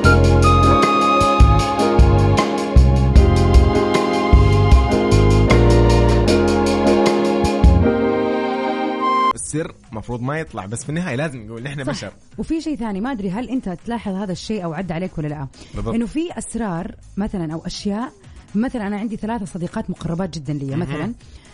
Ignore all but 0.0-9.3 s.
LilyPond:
<<
  \new Staff \with { instrumentName = "Flute" } { \time 4/4 \key ees \mixolydian \tempo 4 = 77 f'''8 ees'''2 r4. | r1 | r2. r8 c'''8 | }
  \new Staff \with { instrumentName = "Violin section" } { \time 4/4 \key ees \mixolydian <f' des'' aes''>1 | <aes' f'' c'''>2. <f' d'' bes''>4 | <f' des'' aes''>2 <ees' c'' g''>2 | }
  \new Staff \with { instrumentName = "Grand piano" } { \time 4/4 \key ees \mixolydian <aes des' ees' f' bes'>8 r16 <aes des' ees' f' c'' des''>4~ <aes des' ees' f' c'' des''>16 r16 <aes des' ees' f' bes'>4. r16 | <aes c' ees' f' g'>8 r16 <aes c' ees' f' g'>4~ <aes c' ees' f' g'>16 r16 <aes c' ees' f' bes'>8. <aes ces' d' f' bes'>8. r16 | <aes des' ees' f' bes'>8 r16 <aes des' ees' f' bes'>4~ <aes des' ees' f' bes'>16 <bes c' ees' g' bes'>16 <bes c' ees' g' c''>4. r16 | }
  \new Staff \with { instrumentName = "Fingered electric bass" } { \clef bass \time 4/4 \key ees \mixolydian f,,4 r8. aes,,16 r8 g,,8 r8 c,8 | f,,8. r8. g,,8 r8 aes,,8 bes,,4 | f,,4 r8. f,16 r2 | }
  \new DrumStaff \with { instrumentName = "Drums" } \drummode { \time 4/4 hh16 hh16 hh16 hh16 <hh ss>16 hh16 hh16 <hh bd>16 hh16 hh16 <hh bd>16 hh16 <hh ss>16 hh16 <hh bd>16 hh16 | <hh bd>16 hh16 <hh bd>16 hh16 <hh ss>16 hh16 <hho bd>16 hh16 <hh bd>16 hh16 hh16 hh16 <hh ss>16 hh16 hh16 <hh ss>16 | hh16 hh16 hh16 hh16 <hh ss>16 hh16 hh16 <hh bd>16 r4 r4 | }
>>